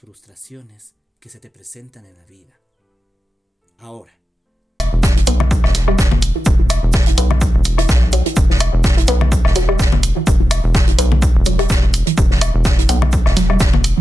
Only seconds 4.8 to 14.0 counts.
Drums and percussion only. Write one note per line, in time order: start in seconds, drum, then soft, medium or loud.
5.03 kick loud
5.03 snare loud
5.03 shaker medium
5.17 closed hi-hat soft
5.27 closed hi-hat medium
5.27 shaker medium
5.40 low conga medium
5.40 low woodblock medium
5.51 kick loud
5.51 shaker medium
5.64 snare soft
5.64 low woodblock medium
5.74 snare medium
5.74 closed hi-hat medium
5.74 shaker medium
5.88 low woodblock medium
5.99 kick loud
5.99 snare loud
5.99 shaker medium
6.12 low conga medium
6.22 closed hi-hat medium
6.22 shaker medium
6.46 kick loud
6.46 shaker medium
6.70 closed hi-hat medium
6.70 low woodblock medium
6.70 shaker medium
6.93 kick loud
6.93 snare loud
6.93 shaker medium
7.06 closed hi-hat soft
7.18 closed hi-hat medium
7.18 shaker medium
7.31 low conga medium
7.31 low woodblock soft
7.41 kick loud
7.41 shaker medium
7.64 closed hi-hat medium
7.64 shaker medium
7.78 closed hi-hat soft
7.78 low woodblock medium
7.89 kick loud
7.89 snare loud
7.89 shaker medium
8.12 closed hi-hat medium
8.12 shaker medium
8.26 closed hi-hat soft
8.36 kick loud
8.36 shaker medium
8.50 snare medium
8.60 closed hi-hat medium
8.60 low woodblock medium
8.60 shaker medium
8.84 kick loud
8.84 snare loud
8.84 shaker medium
8.98 closed hi-hat soft
9.07 closed hi-hat medium
9.07 shaker medium
9.21 low conga medium
9.21 low woodblock soft
9.32 kick loud
9.32 shaker medium
9.45 snare soft
9.45 low woodblock medium
9.55 snare medium
9.55 closed hi-hat medium
9.55 shaker medium
9.69 low woodblock medium
9.79 kick loud
9.79 snare loud
9.79 shaker medium
9.92 low conga medium
10.03 closed hi-hat medium
10.03 shaker medium
10.27 kick loud
10.27 shaker medium
10.51 closed hi-hat medium
10.51 low woodblock medium
10.51 shaker medium
10.75 kick loud
10.75 snare loud
10.75 shaker medium
10.87 closed hi-hat soft
10.99 closed hi-hat medium
10.99 shaker medium
11.12 low conga medium
11.22 kick loud
11.22 shaker medium
11.46 closed hi-hat medium
11.46 shaker medium
11.59 closed hi-hat soft
11.59 low woodblock medium
11.70 kick loud
11.70 snare loud
11.70 shaker medium
11.94 closed hi-hat medium
11.94 shaker medium
12.07 closed hi-hat soft
12.18 kick loud
12.18 shaker medium
12.30 snare soft
12.41 closed hi-hat medium
12.41 low woodblock medium
12.41 shaker medium
12.65 kick loud
12.65 snare loud
12.65 shaker medium
12.79 closed hi-hat soft
12.89 closed hi-hat medium
12.89 shaker medium
13.02 low conga medium
13.02 low woodblock soft
13.12 kick loud
13.12 shaker medium
13.25 snare soft
13.25 low woodblock medium
13.36 snare soft
13.36 closed hi-hat medium
13.36 shaker medium
13.50 low woodblock medium
13.60 kick loud
13.60 snare loud
13.60 shaker medium
13.74 low conga medium
13.84 closed hi-hat medium
13.84 shaker medium